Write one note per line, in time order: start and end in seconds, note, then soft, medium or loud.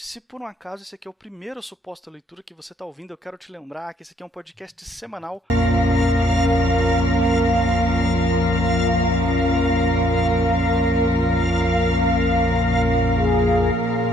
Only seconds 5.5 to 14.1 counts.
5.50 13.76 A#1 medium
5.50 13.76 F2 medium
5.50 13.76 A#2 medium
5.50 13.77 F3 medium
5.50 13.78 C#4 medium
5.50 14.13 A#4 medium
5.50 13.76 F5 medium
13.15 13.80 G#4 loud
13.77 14.13 A#1 medium
13.77 14.13 F2 medium
13.77 14.13 A#2 medium
13.77 14.13 A#4 loud
13.77 14.13 F5 medium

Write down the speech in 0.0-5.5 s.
Se por um acaso esse aqui é o primeiro suposta leitura que você está ouvindo, eu quero te lembrar que esse aqui é um podcast semanal.